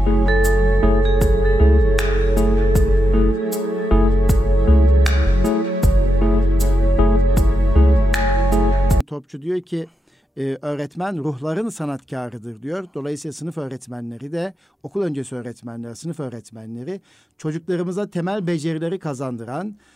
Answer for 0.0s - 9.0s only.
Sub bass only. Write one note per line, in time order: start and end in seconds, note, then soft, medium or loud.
0.00 0.79 F#1 medium
0.83 1.56 F#1 medium
1.60 1.81 C#2 medium
1.79 3.30 F#1 medium
3.91 4.64 F#1 medium
4.68 5.22 C#2 medium
5.26 5.43 F#1 loud
5.83 6.95 F#1 medium
6.99 7.72 F#1 medium
7.75 7.96 C#2 medium
7.95 9.01 F#1 medium